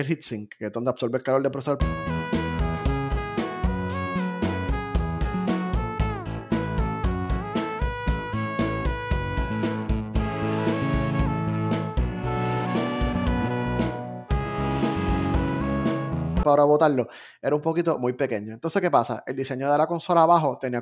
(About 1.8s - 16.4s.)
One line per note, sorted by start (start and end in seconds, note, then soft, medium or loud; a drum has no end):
1.80 1.91 E2 loud
1.80 2.06 E2 medium
1.80 2.06 B2 medium
1.80 2.07 E3 medium
1.80 2.12 C#5 medium
1.80 kick loud
1.80 closed hi-hat medium
2.06 2.17 E2 medium
2.06 2.31 E2 medium
2.06 2.31 B2 medium
2.06 2.31 E3 medium
2.06 2.31 G#3 medium
2.06 2.31 B3 medium
2.06 2.32 E4 medium
2.06 2.35 B4 medium
2.06 closed hi-hat medium
2.32 2.74 E2 medium
2.32 2.67 E3 medium
2.32 2.67 G#3 medium
2.32 2.67 B3 medium
2.32 2.68 E4 medium
2.32 2.62 B4 medium
2.32 snare loud
2.32 closed hi-hat medium
2.58 2.84 E2 medium
2.58 2.84 B2 medium
2.58 2.85 E3 medium
2.58 2.86 G#4 medium
2.58 kick medium
2.58 closed hi-hat medium
2.73 snare soft
2.85 3.10 E2 medium
2.85 3.10 B2 medium
2.85 3.06 C#3 medium
2.85 3.12 G#4 medium
2.85 kick loud
2.85 closed hi-hat medium
3.10 3.36 E2 medium
3.10 3.36 B2 medium
3.10 3.35 E3 medium
3.10 3.35 G#3 medium
3.10 3.36 B3 medium
3.10 3.37 E4 medium
3.10 kick medium
3.10 closed hi-hat medium
3.16 3.41 G#4 medium
3.36 3.63 E2 medium
3.36 3.63 B2 medium
3.36 3.63 E3 medium
3.36 3.64 E3 medium
3.36 3.64 G#3 medium
3.36 3.64 B3 medium
3.36 3.64 E4 medium
3.36 3.68 F#4 medium
3.36 snare loud
3.36 closed hi-hat medium
3.63 4.04 F#2 medium
3.63 3.88 F#2 medium
3.63 3.89 C#3 medium
3.63 3.89 F#3 medium
3.63 3.95 B4 medium
3.63 kick loud
3.63 closed hi-hat medium
3.89 4.15 F#2 medium
3.89 4.15 C#3 medium
3.89 4.16 F#3 medium
3.89 closed hi-hat medium
3.94 4.21 C#5 loud
4.15 4.41 F#2 medium
4.15 4.41 C#3 medium
4.15 4.26 F#3 medium
4.15 4.41 F#3 medium
4.15 4.42 A3 medium
4.15 4.43 C#4 medium
4.15 4.43 F#4 medium
4.15 closed hi-hat medium
4.20 4.45 B4 medium
4.42 4.63 F#2 medium
4.42 4.67 F#2 medium
4.42 4.67 C#3 medium
4.42 4.77 F#3 medium
4.42 4.77 A3 medium
4.42 4.77 C#4 medium
4.42 4.77 F#4 medium
4.42 snare medium
4.42 closed hi-hat medium
4.49 4.70 B4 medium
4.68 4.93 F#2 medium
4.68 4.94 C#3 medium
4.68 4.94 F#3 medium
4.68 4.95 G#4 medium
4.68 kick medium
4.68 closed hi-hat medium
4.95 5.15 E2 loud
4.95 5.19 F#2 medium
4.95 5.19 C#3 medium
4.95 kick loud
4.95 closed hi-hat medium
4.99 5.22 G#4 medium
5.21 5.45 F#2 medium
5.21 5.45 C#3 medium
5.21 5.47 F#3 medium
5.21 5.47 A3 medium
5.21 5.48 C#4 medium
5.21 5.48 F#4 medium
5.21 5.47 G#4 medium
5.21 kick medium
5.21 closed hi-hat medium
5.34 5.64 F#3 medium
5.48 5.72 F#2 medium
5.48 5.72 C#3 medium
5.48 5.82 F#3 medium
5.48 5.73 F#3 medium
5.48 5.82 A3 medium
5.48 5.82 C#4 medium
5.48 5.77 F#4 medium
5.48 5.83 F#4 medium
5.48 snare loud
5.48 closed hi-hat medium
5.73 5.83 A#1 medium
5.73 5.97 F#2 medium
5.73 5.98 C#3 medium
5.73 6.00 A4 medium
5.73 kick medium
5.73 closed hi-hat medium
6.00 6.10 A1 loud
6.00 6.25 A2 medium
6.00 6.25 E3 medium
6.00 6.25 A3 medium
6.00 6.24 A4 medium
6.00 kick loud
6.00 closed hi-hat medium
6.26 6.36 A1 medium
6.26 6.49 A2 medium
6.26 6.50 E3 medium
6.26 6.50 A3 medium
6.26 6.51 C#4 medium
6.26 6.51 E4 medium
6.26 closed hi-hat medium
6.51 6.91 A1 medium
6.51 6.76 A2 medium
6.51 6.85 E3 medium
6.51 6.86 A3 medium
6.51 6.86 C#4 medium
6.51 6.86 E4 medium
6.51 6.81 B4 medium
6.51 snare loud
6.51 closed hi-hat medium
6.77 7.02 A2 medium
6.77 7.02 E3 medium
6.77 7.03 A3 medium
6.77 7.06 A4 medium
6.77 kick medium
6.77 closed hi-hat medium
7.03 7.24 F#2 loud
7.03 7.27 A2 medium
7.03 7.27 E3 medium
7.03 7.44 F#4 medium
7.03 kick loud
7.03 closed hi-hat medium
7.28 7.53 A2 medium
7.28 7.53 E3 medium
7.28 7.54 E3 medium
7.28 7.54 A3 medium
7.28 7.54 C#4 medium
7.28 7.55 E4 medium
7.28 kick medium
7.28 closed hi-hat medium
7.42 7.55 G#4 medium
7.54 7.79 A2 medium
7.54 7.90 E3 medium
7.54 7.79 E3 medium
7.54 7.80 A3 medium
7.54 7.90 A3 medium
7.54 7.90 C#4 medium
7.54 7.90 E4 medium
7.54 7.81 A4 medium
7.54 snare loud
7.54 closed hi-hat medium
7.80 8.05 A2 medium
7.80 8.05 E3 medium
7.80 8.35 B4 loud
7.80 kick medium
7.80 closed hi-hat medium
8.07 8.17 A1 medium
8.07 8.32 A2 medium
8.07 8.32 E3 medium
8.07 8.32 A3 medium
8.07 kick loud
8.07 closed hi-hat medium
8.32 8.57 A2 medium
8.32 8.44 A2 medium
8.32 8.58 E3 medium
8.32 8.57 E3 medium
8.32 8.58 A3 medium
8.32 8.59 C#4 medium
8.32 8.59 E4 medium
8.32 8.88 C#5 loud
8.32 closed hi-hat medium
8.59 8.79 A1 medium
8.59 8.93 E3 medium
8.59 8.94 A3 medium
8.59 8.94 C#4 medium
8.59 8.94 E4 medium
8.59 snare loud
8.59 closed hi-hat medium
8.85 9.10 A2 medium
8.85 9.10 E3 medium
8.85 9.11 A3 medium
8.85 9.91 B4 loud
8.85 kick medium
8.85 closed hi-hat medium
9.11 9.31 F#1 medium
9.11 9.35 A2 medium
9.11 9.35 E3 medium
9.11 kick loud
9.11 closed hi-hat medium
9.36 9.62 E3 medium
9.36 9.63 A3 medium
9.36 9.63 C#4 medium
9.36 9.63 E4 medium
9.36 kick medium
9.36 closed hi-hat medium
9.50 9.80 A2 medium
9.63 9.89 A2 medium
9.63 9.98 E3 medium
9.63 9.89 E3 medium
9.63 9.98 A3 medium
9.63 9.89 A3 medium
9.63 9.98 C#4 medium
9.63 9.98 E4 medium
9.63 snare loud
9.63 closed hi-hat medium
9.89 10.00 A2 medium
9.89 10.14 A2 medium
9.89 10.14 E3 medium
9.89 kick medium
9.89 closed hi-hat medium
10.14 11.97 A2 medium
10.14 10.26 A2 medium
10.14 11.97 A2 medium
10.14 11.96 E3 medium
10.14 11.98 E3 medium
10.14 11.98 A3 medium
10.14 11.99 A3 medium
10.14 11.98 C#4 medium
10.14 11.98 E4 medium
10.14 kick loud
10.14 crash medium
10.18 11.99 C#4 medium
10.18 10.60 G#4 medium
10.18 11.99 A4 medium
10.42 10.62 A2 medium
10.59 10.75 B4 medium
10.67 snare loud
10.67 open hi-hat soft
10.73 11.10 C#5 loud
10.82 11.31 C#3 medium
10.94 kick medium
11.13 11.28 C#5 medium
11.18 kick loud
11.18 open hi-hat medium
11.27 11.50 A4 medium
11.47 11.66 A2 medium
11.53 11.98 A4 medium
11.71 snare loud
11.71 open hi-hat soft
11.96 12.07 B1 medium
11.96 14.29 B2 medium
11.96 14.30 B2 medium
11.96 14.30 F#3 medium
11.96 14.31 F#3 medium
11.96 14.31 B3 medium
11.96 14.32 D4 medium
11.96 14.31 D4 medium
11.96 kick loud
12.01 14.32 F#4 medium
12.23 12.33 B1 medium
12.23 12.67 A4 medium
12.23 open hi-hat medium
12.37 12.57 B1 medium
12.66 12.77 C#5 medium
12.75 13.14 D5 loud
12.75 snare loud
12.75 open hi-hat medium
13.01 kick medium
13.14 13.42 F#2 medium
13.14 13.28 D5 medium
13.26 13.50 B4 medium
13.26 kick loud
13.26 open hi-hat medium
13.41 13.60 B2 medium
13.50 14.00 B4 medium
13.66 13.86 B1 medium
13.79 snare medium
13.79 open hi-hat soft
14.29 14.41 C#2 medium
14.29 16.36 C#3 medium
14.29 16.38 E3 medium
14.29 16.37 E3 medium
14.29 16.38 G#3 medium
14.29 16.39 C#4 medium
14.29 14.78 G#4 medium
14.29 kick loud
14.29 open hi-hat soft
14.34 16.39 C#4 medium
14.34 16.39 E4 medium
14.58 14.77 C#2 medium
14.82 15.38 G#4 medium
14.82 snare loud
14.82 open hi-hat soft
14.96 15.45 F#2 medium
15.08 kick medium
15.34 15.63 B4 medium
15.34 kick loud
15.34 open hi-hat medium
15.60 15.80 C#2 medium
15.60 16.12 C#5 loud
15.85 snare loud
15.85 open hi-hat soft
16.12 16.36 E2 medium
16.36 16.43 F#2 medium
16.36 16.43 F#2 loud
16.36 16.43 F#2 medium
16.36 16.43 C#3 medium
16.36 16.43 F#3 medium
16.36 16.43 A3 medium
16.36 16.43 C#4 medium
16.36 16.43 F#4 medium
16.36 16.43 A4 medium
16.36 kick loud
16.36 open hi-hat medium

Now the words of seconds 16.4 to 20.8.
para botarlo, era un poquito muy pequeño. Entonces, ¿qué pasa? El diseño de la consola abajo tenía